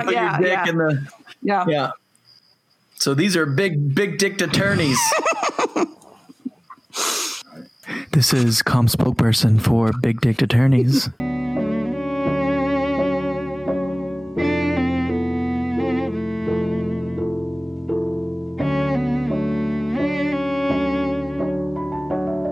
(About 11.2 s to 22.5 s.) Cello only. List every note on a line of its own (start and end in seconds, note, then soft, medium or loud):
11.20 11.61 B3 medium
11.59 11.87 A3 medium
11.86 11.94 B3 medium
11.93 14.02 C#4 medium
14.40 14.78 D4 medium
14.77 15.12 C4 medium
15.10 15.81 B3 medium
15.80 16.12 C4 medium
16.13 17.14 A3 medium
18.60 18.96 C#4 medium
18.95 19.30 B3 medium
19.29 19.99 A3 medium
19.98 20.34 D4 medium
20.33 21.39 C#4 medium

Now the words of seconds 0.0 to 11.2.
put Yeah, your dick yeah, in the yeah. yeah. So these are big, big dicked attorneys. This is Com spokesperson for Big Dick Attorneys.